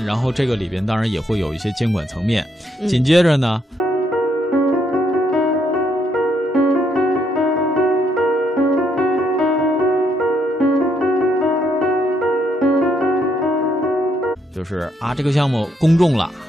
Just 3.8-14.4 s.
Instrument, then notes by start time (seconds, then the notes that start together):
grand piano
Already playing: F#4
4.12 A#4
4.52 C#4
4.72 F4
4.93 F#4
5.13 F#4
5.33 D#4
5.53 D#4
5.74 F#4
6.14 A#4
6.55 C#4
6.75 F4
6.96 F#4
7.15 F#4
7.36 D#4
7.56 D#4
7.76 F#4
8.17 A#4
8.57 C#4
8.77 F4
8.97 F#4
9.18 F#4
9.39 D#4
9.58 D#4
9.79 F#4
10.20 A#4
10.60 C#4
10.80 F4
11.01 F#4
11.21 F#4
11.41 D#4
11.61 D#4
11.81 F#4
12.21 A#4
12.61 C#4
12.81 F4
13.01 F#4
13.22 F#4
13.42 D#4
13.62 D#4
13.83 F#4
14.23 A#4